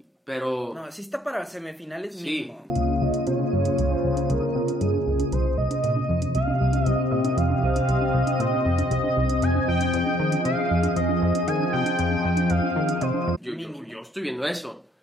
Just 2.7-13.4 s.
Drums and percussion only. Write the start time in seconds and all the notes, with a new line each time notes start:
2.75 closed hi-hat
2.88 high conga
3.14 closed hi-hat, high conga
3.27 closed hi-hat
3.39 high conga
3.65 closed hi-hat, high conga
3.78 closed hi-hat
3.91 high conga
4.17 closed hi-hat, high conga
4.30 closed hi-hat
4.42 high conga
4.68 closed hi-hat, high conga
4.81 closed hi-hat
4.94 high conga
5.20 closed hi-hat, high conga
5.32 closed hi-hat
5.45 high conga
5.71 closed hi-hat, high conga
5.84 closed hi-hat
5.96 high conga
6.22 closed hi-hat, high conga
6.35 closed hi-hat
6.48 high conga
6.73 closed hi-hat, high conga
6.86 closed hi-hat
6.99 high conga
7.25 closed hi-hat, high conga
7.38 closed hi-hat
7.50 high conga
7.76 closed hi-hat, high conga
7.89 closed hi-hat
8.01 high conga
8.27 closed hi-hat, high conga
8.40 closed hi-hat
8.53 high conga
8.78 closed hi-hat, high conga
8.91 closed hi-hat
9.04 high conga
9.29 closed hi-hat, high conga
9.42 closed hi-hat
9.55 high conga
9.81 closed hi-hat, high conga
9.94 closed hi-hat
10.06 high conga
10.32 closed hi-hat, high conga
10.45 closed hi-hat
10.58 high conga
10.83 closed hi-hat, high conga
10.96 closed hi-hat
11.09 high conga
11.35 closed hi-hat, high conga
11.48 closed hi-hat
11.60 high conga
11.86 closed hi-hat, high conga
11.99 closed hi-hat
12.11 high conga
12.37 closed hi-hat, high conga
12.50 closed hi-hat
12.63 high conga
12.89 closed hi-hat, high conga
13.01 closed hi-hat
13.14 high conga